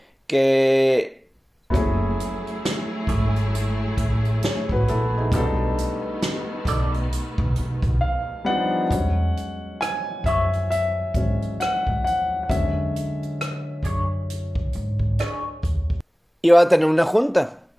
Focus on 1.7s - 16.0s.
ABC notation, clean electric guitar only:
X:1
M:4/4
L:1/8
Q:"Swing 16ths" 1/4=67
K:E
V:1 name="Clean electric guitar"
z3 [A,EG] z4 | z3 [DA=d] z4 | z3 [EGc] z4 | z3 [=DGc] z2 [DGc] z |]